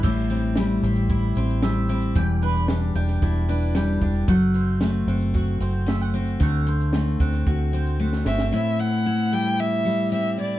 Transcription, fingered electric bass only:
\new Staff \with { instrumentName = "Fingered electric bass" } { \clef bass \time 4/4 \key a \dorian \tempo 4 = 113 a,,4. a,,4 a,,4. | e,,4. e,,8 e,,4. e,,8 | fis,,4. fis,,4 fis,,4. | d,4. d,8 d,4. g,,8 |
r1 | }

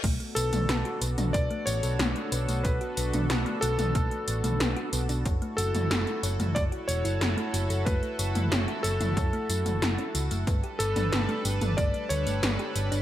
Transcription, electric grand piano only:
\new Staff \with { instrumentName = "Electric grand piano" } { \time 4/4 \key b \minor \tempo 4 = 92 r8 a'4 r8 d''8 cis''4. | b'4 r8 a'2 r8 | r8 a'4 r8 d''8 cis''4. | b'4 r8 a'2 r8 |
r8 a'4 r8 d''8 cis''4. | }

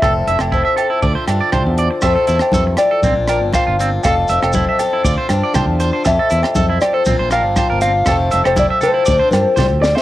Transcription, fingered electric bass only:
\new Staff \with { instrumentName = "Fingered electric bass" } { \clef bass \time 4/4 \key f \major \tempo 4 = 119 f,,8 f,,16 f,,8 r8. d,16 r16 g,16 r16 c,16 e,8 r16 | f,16 r16 e,16 r16 f,8 r8 bes,,16 bes,,8 g,,16 r16 g,,8. | f,,8 f,,16 f,,8 r8. d,16 r16 g,16 r16 c,16 e,8 r16 | f,16 r16 e,16 r16 f,8 r8 bes,,16 bes,,8 g,,16 r16 g,,8. |
f,,8 f,,16 f,,8 r8. d,16 r16 g,16 r16 c,16 d,8 r16 | }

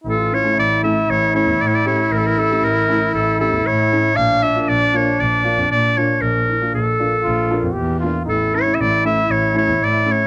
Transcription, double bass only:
\new Staff \with { instrumentName = "Double bass" } { \clef bass \time 4/4 \tempo 4 = 117 a,,8 r8 a,,4 a,,8. e,16 a,4 | a,,8 r8 a,,4 a,,8. e,16 a,4 | bes,,8 r8 bes,,4 bes,,8. f,16 bes,4 | bes,,8 r8 bes,,4 bes,,8. f,16 e,4 |
a,,8 r8 a,,4 a,,8. e,16 a,4 | }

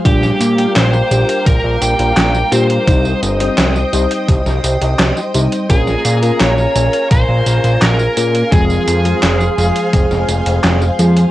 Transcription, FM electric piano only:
\new Staff \with { instrumentName = "FM electric piano" } { \time 4/4 \key bes \dorian \tempo 4 = 85 <g bes d' f' g'>8. <g bes d' f' g'>8. <g bes d' f' g'>2 <g bes d' f' g'>8 | <g c' ees' g' c''>8. <g c' ees' g' c''>8. <g c' ees' g' c''>2 <g c' ees' g' c''>8 | <bes des' f' aes' bes'>8. <bes des' f' aes' bes'>8. <bes des' f' aes' bes'>2 <bes des' f' aes' bes'>8 | <f aes c' f' aes'>8. <f aes c' f' aes'>8. <f aes c' f' aes'>2 <f aes c' f' aes'>8 | }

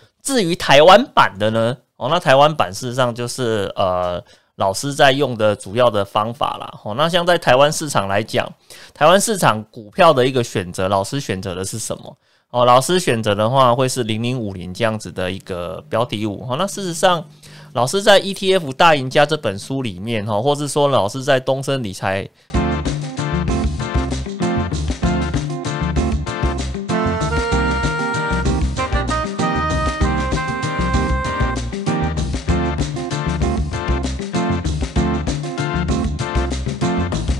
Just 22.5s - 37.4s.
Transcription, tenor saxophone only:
\new Staff \with { instrumentName = "Tenor saxophone" } { \time 4/4 \key d \phrygian \tempo 4 = 97 r1 | r2. \tuplet 3/2 { a4 bes8~ } | bes4. r8 c'16 d'16 ees'8 ees'4 | c'8 c'2 r4. |
r1 | r1 | }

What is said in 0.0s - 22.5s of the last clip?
至于台湾版的呢？哦，那台湾版事实上就是呃老师在用的主要的方法啦。哦，那像在台湾市场来讲，台湾市场股票的一个选择，老师选择的是什么？哦，老师选择的话会是零零五零这样子的一个标的物。哦，那事实上，老师在 ETF 大赢家这本书里面，哈，或是说老师在东森理财。